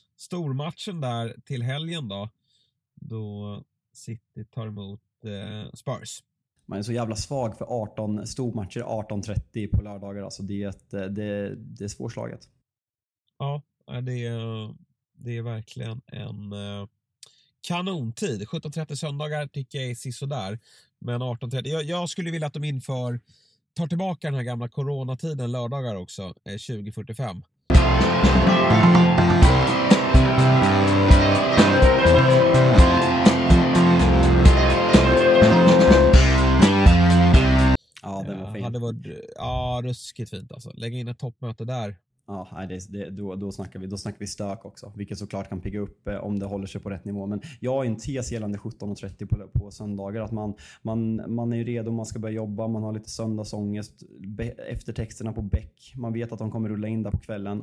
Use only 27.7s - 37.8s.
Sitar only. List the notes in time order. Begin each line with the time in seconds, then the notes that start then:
Already playing: C5
28.47 G4 E5
28.72 A4 F5
28.95 F5
31.20 D#5
31.52 D#5
31.66 C5
31.82 A#4
31.98 C5
32.14 E4 C5
34.57 D#5
34.88 D#5
35.03 C5
35.19 C5
35.34 C5
35.50 D#4 C5